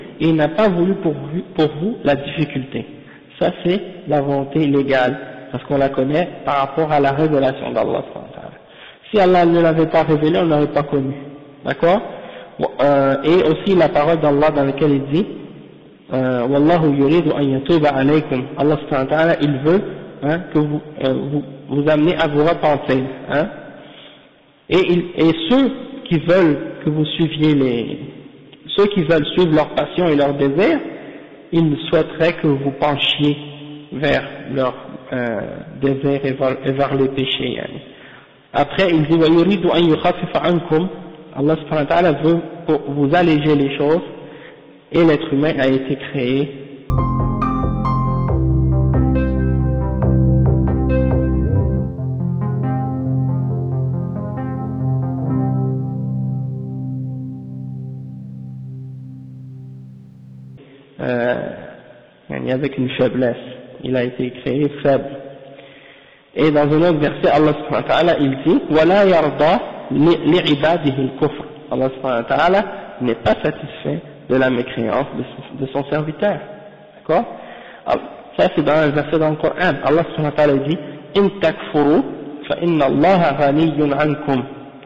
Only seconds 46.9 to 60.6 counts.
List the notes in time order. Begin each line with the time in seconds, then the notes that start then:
Already playing: F2 C3 F3 G#3 C4
46.98 F1 F3 C6
47.20 F1 G#3
47.42 C4 D6
47.63 F1 F2
47.84 C3 C6
48.07 F3
48.28 C2 C3
48.50 D#3
48.72 G3
48.94 C2 C4
49.15 C5
49.36 C3
49.59 D#3
49.81 G3
50.02 C2 C3
50.24 D#3
50.46 C2 G3
50.67 C2 C4
50.89 C5
51.11 C2 C3
51.32 D#3
51.44 G2
51.55 G3
51.60 C2
51.76 F2
51.98 C3
52.20 F3
52.41 G#3
52.63 C4
52.84 F2
53.06 C3
53.28 F3
53.50 F2
53.72 C3
53.93 F3
54.16 G#3
54.37 C4
54.59 F2
54.80 C3
55.02 F3
55.18 C3 D#3
55.26 G3 C4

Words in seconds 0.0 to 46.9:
et il n'a pas voulu pour vous, la difficulté. Ça c'est la volonté légale, parce qu'on la connaît par rapport à la révélation d'Allah. Si Allah ne l'avait pas révélé, on n'aurait pas connu. D'accord? Euh, Et aussi la parole d'Allah dans laquelle il dit euh, Wallahu yuridu an yatuba. Allah il veut hein, que vous, euh, vous vous amenez à vous repentir. Hein et, et ceux qui veulent que vous suiviez les, ceux qui veulent suivre leur passion et leur désir, ils souhaiteraient que vous penchiez vers leur euh, et vers, les péchés. Après, il dit Allah subhanahu veut vous alléger les choses et l'être humain a été créé